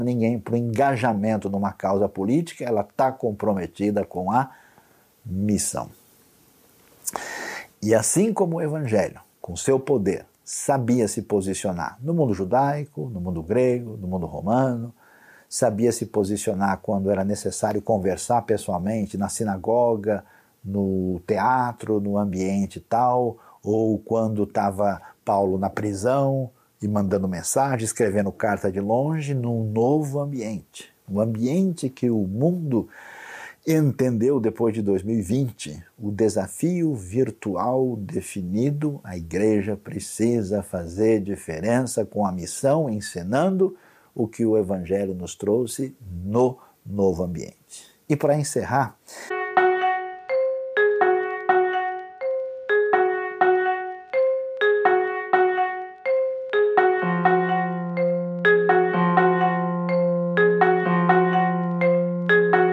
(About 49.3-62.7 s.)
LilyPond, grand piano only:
\new Staff \with { instrumentName = "Grand piano" } { \time 4/4 \key ges \lydian \tempo 4 = 125 r8 ges'8 r2 r8 ges'8 | r8 ges'8 r2 r8 ges'8 | r8 ges'8 r2 r8 ges'8 | r8 ges'8 r2 r8 ges'8 |
r8 ges'8 r2 r8 ges'8 | r8 ges'8 r2 r8 ges'8 | r8 ges'8 r2 r8 ges'8 | }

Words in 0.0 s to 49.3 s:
ninguém para o engajamento numa causa política, ela está comprometida com a missão. E assim como o Evangelho, com seu poder, sabia se posicionar no mundo judaico, no mundo grego, no mundo romano, sabia se posicionar quando era necessário conversar pessoalmente na sinagoga, no teatro, no ambiente tal, ou quando estava Paulo na prisão e mandando mensagem, escrevendo carta de longe, num novo ambiente. Um ambiente que o mundo entendeu depois de 2020, o desafio virtual definido, a igreja precisa fazer diferença com a missão, ensinando o que o Evangelho nos trouxe no novo ambiente. E para encerrar,